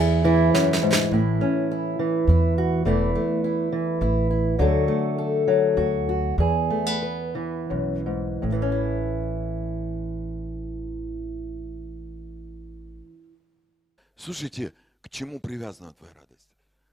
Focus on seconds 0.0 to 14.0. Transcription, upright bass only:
0.00 0.50 E2 loud
1.12 1.39 A1 medium
2.27 2.82 E2 medium
2.85 3.13 E1 medium
4.01 4.56 A1 medium
4.59 4.87 D2 medium
5.77 6.35 D2 medium
6.38 6.68 E2 medium
7.71 8.40 B1 medium
8.43 13.00 A1 medium

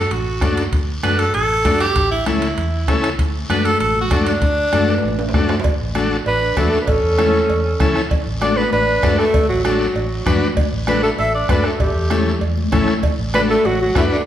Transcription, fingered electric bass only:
0.11 0.42 A1 medium
0.42 0.66 F#2 medium
0.73 0.97 D2 medium
1.04 1.28 F#2 medium
1.34 1.65 A1 medium
1.65 1.90 F#2 medium
1.96 2.20 A1 medium
2.27 2.51 C#2 medium
2.57 2.88 E2 medium
2.88 3.13 C#2 medium
3.19 3.43 D2 medium
3.50 3.74 F#2 medium
3.81 4.11 A1 medium
4.11 4.36 F#2 medium
4.42 4.66 D2 medium
4.73 4.97 F#2 medium
5.04 5.34 A1 medium
5.34 5.59 F#2 loud
5.65 5.77 D2 medium
5.80 6.17 A1 medium
6.26 6.51 A1 medium
6.57 6.69 E2 loud
6.88 7.00 A1 loud
7.03 7.40 E2 medium
7.49 7.74 E2 loud
7.80 7.92 C#2 loud
8.11 8.23 D2 medium
8.26 8.63 A1 medium
8.72 8.97 A1 medium
9.03 9.16 F#2 loud
9.34 9.46 D2 medium
9.49 9.86 A1 medium
9.95 10.20 A1 medium
10.26 10.39 F#2 loud
10.57 10.69 D2 medium
10.73 11.09 A1 medium
11.18 11.43 A1 medium
11.49 11.62 F#2 loud
11.80 11.92 A1 loud
11.95 12.32 E2 medium
12.41 12.66 E2 medium
12.72 12.85 A1 loud
13.03 13.15 D2 medium
13.18 13.55 A1 medium
13.65 13.90 A1 medium
13.96 14.08 F#2 loud

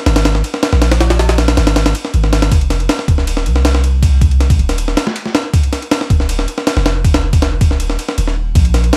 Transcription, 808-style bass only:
0.06 0.43 G#1 medium
0.73 1.56 A#1 medium
1.57 1.94 G#1 medium
2.14 2.50 G#1 medium
2.52 2.88 F1 loud
3.08 3.48 D#1 medium
3.46 4.58 C2 medium
4.59 4.95 D#1 medium
6.10 6.46 D#1 medium
6.77 7.60 F1 medium
7.61 7.97 D#1 medium
8.18 8.54 D#1 medium
8.55 8.92 A#1 loud

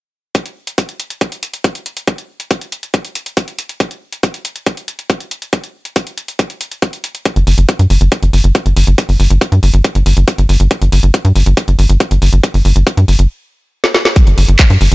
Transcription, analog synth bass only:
7.36 7.44 G1 medium
7.47 7.55 G1 loud
7.58 7.66 G1 medium
7.79 7.87 G2 medium
7.90 7.98 G1 loud
8.01 8.09 G1 medium
8.23 8.30 G1 medium
8.33 8.41 G1 loud
8.44 8.52 G1 medium
8.66 8.73 G1 medium
8.77 8.84 G1 loud
8.87 8.95 G1 medium
9.09 9.17 G1 medium
9.20 9.27 G1 loud
9.30 9.38 G1 medium
9.52 9.60 G2 medium
9.63 9.71 G1 loud
9.74 9.81 G1 medium
9.95 10.03 G1 medium
10.06 10.14 G1 loud
10.17 10.25 G1 medium
10.38 10.46 G1 medium
10.49 10.57 G1 loud
10.60 10.68 G1 medium
10.82 10.89 G1 medium
10.92 11.00 G1 loud
11.03 11.11 G1 medium
11.25 11.32 G2 medium
11.36 11.43 G1 loud
11.46 11.54 G1 medium
11.68 11.76 G1 medium
11.79 11.86 G1 loud
11.89 11.97 G1 medium
12.11 12.19 G1 medium
12.22 12.30 G1 loud
12.33 12.40 G1 medium
12.54 12.62 G1 medium
12.65 12.73 G1 loud
12.76 12.84 G1 medium
12.97 13.05 G2 medium
13.08 13.16 G1 loud
13.19 13.27 G1 medium
14.27 14.35 G1 medium
14.38 14.45 G1 loud
14.48 14.56 G1 medium
14.70 14.78 G2 medium
14.81 14.89 G1 loud
14.92 14.95 G1 medium

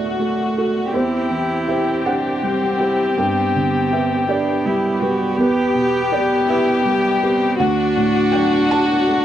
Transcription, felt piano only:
0.00 0.89 D2 soft
0.00 0.96 A2 soft
0.00 0.58 F#4 soft
0.00 0.58 A4 soft
0.00 0.89 D5 medium
0.00 0.96 E5 medium
0.00 0.96 F#5 medium
0.20 0.79 A3 soft
0.58 0.91 F#4 soft
0.58 0.90 A4 soft
0.94 3.13 E2 soft
0.94 1.64 C5 medium
1.31 1.90 E3 soft
1.68 2.02 G4 soft
1.68 2.02 C5 soft
1.68 2.03 E5 medium
2.06 2.39 G4 soft
2.06 2.39 C5 soft
2.06 3.14 F#5 medium
2.43 3.03 G3 soft
2.80 3.14 G4 soft
2.80 3.14 C5 soft
3.18 5.35 G2 medium
3.18 3.88 G5 medium
3.56 4.15 D3 soft
3.92 4.25 G4 soft
3.92 4.26 B4 medium
3.92 4.27 E5 medium
4.28 4.62 G4 soft
4.28 4.62 B4 soft
4.28 5.35 D5 medium
4.66 5.00 G3 medium
5.02 5.35 G3 medium
5.02 5.35 B4 medium
5.38 7.56 E2 medium
5.38 6.09 B4 medium
5.75 6.34 B2 soft
6.12 6.45 G4 soft
6.12 6.45 B4 medium
6.12 6.47 D5 medium
6.48 6.82 G4 soft
6.48 6.82 B4 medium
6.48 7.57 E5 medium
6.85 7.45 G3 soft
7.23 7.56 G4 medium
7.23 7.56 B4 medium
7.59 9.24 D2 medium
7.59 8.30 F#5 loud
7.97 8.56 A2 soft
8.32 8.67 F#3 medium
8.32 8.67 D5 medium
8.32 8.67 G5 loud
8.71 9.05 F#4 medium
8.71 9.05 D5 medium
8.71 9.24 A5 loud
9.09 9.24 A3 soft

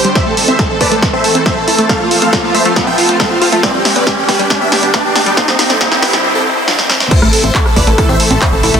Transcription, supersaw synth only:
0.05 0.13 C5 medium
0.16 0.24 C5 medium
0.16 0.24 E5 loud
0.27 0.35 A4 medium
0.37 0.45 A4 medium
0.48 0.56 C5 medium
0.48 0.56 E5 medium
0.59 0.67 A4 medium
0.70 0.78 A4 medium
0.81 0.89 B4 medium
0.81 0.89 D5 medium
0.92 1.00 A4 medium
1.02 1.10 A4 medium
1.13 1.21 C5 medium
1.13 1.21 E5 medium
1.24 1.32 A4 medium
1.35 1.43 A4 medium
1.46 1.54 C5 medium
1.46 1.54 E5 medium
1.57 1.65 A4 medium
1.68 1.76 A4 medium
1.78 1.87 A4 medium
1.89 1.97 A4 medium
1.89 1.97 F5 loud
2.00 2.08 F4 medium
2.11 2.19 F4 medium
2.22 2.30 A4 medium
2.22 2.30 F5 loud
2.33 2.41 F4 medium
2.44 2.52 F4 medium
2.54 2.63 C5 medium
2.54 2.63 E5 loud
2.65 2.73 F4 medium
2.76 2.84 F4 medium
2.87 2.95 E5 medium
2.87 2.95 G5 medium
2.98 3.06 F4 medium
3.09 3.17 F4 medium
3.20 3.28 A4 medium
3.20 3.28 F5 medium
3.31 3.39 F4 medium
3.41 3.50 F4 medium
3.53 3.61 F4 medium
3.63 3.71 B4 medium
3.63 3.71 D5 loud
3.74 3.82 G4 medium
3.85 3.93 G4 medium
3.96 4.04 B4 medium
3.96 4.04 D5 medium
4.07 4.15 G4 medium
4.18 4.26 G4 medium
4.28 4.37 G4 medium
4.28 4.37 B4 loud
4.39 4.47 G4 medium
4.50 4.58 G4 medium
4.61 4.69 G4 medium
4.61 4.69 E5 medium
4.72 4.80 G4 medium
4.83 4.91 G4 medium
4.94 5.02 B4 medium
4.94 5.02 D5 medium
5.05 5.13 G4 medium
5.15 5.24 G4 medium
5.26 5.34 G4 medium
5.37 5.45 A4 medium
5.37 5.45 C5 loud
5.48 5.56 C4 medium
5.59 5.67 C4 medium
5.70 5.78 A4 medium
5.70 5.78 C5 loud
5.81 5.89 C4 medium
5.92 6.00 C4 medium
6.02 6.10 G4 medium
6.02 6.10 B4 medium
6.13 6.21 C4 medium
6.24 6.32 C4 medium
6.35 6.43 C4 medium
6.35 6.43 A4 loud
6.46 6.54 C4 medium
6.57 6.65 C4 medium
6.68 6.76 D4 medium
6.68 6.76 F4 medium
6.79 6.87 C4 medium
6.90 6.98 C4 medium
7.01 7.08 C4 medium
7.11 7.19 C5 medium
7.11 7.19 E5 loud
7.22 7.30 A4 medium
7.33 7.41 A4 medium
7.44 7.52 C5 medium
7.44 7.52 E5 loud
7.55 7.63 A4 medium
7.66 7.74 A4 medium
7.77 7.85 B4 medium
7.77 7.85 D5 medium
7.88 7.95 A4 medium
7.98 8.06 A4 medium
8.09 8.17 C5 medium
8.09 8.17 E5 loud
8.20 8.28 A4 medium
8.31 8.39 A4 medium
8.42 8.50 C5 medium
8.42 8.50 E5 medium
8.53 8.61 A4 medium
8.63 8.71 A4 medium
8.74 8.80 A4 medium

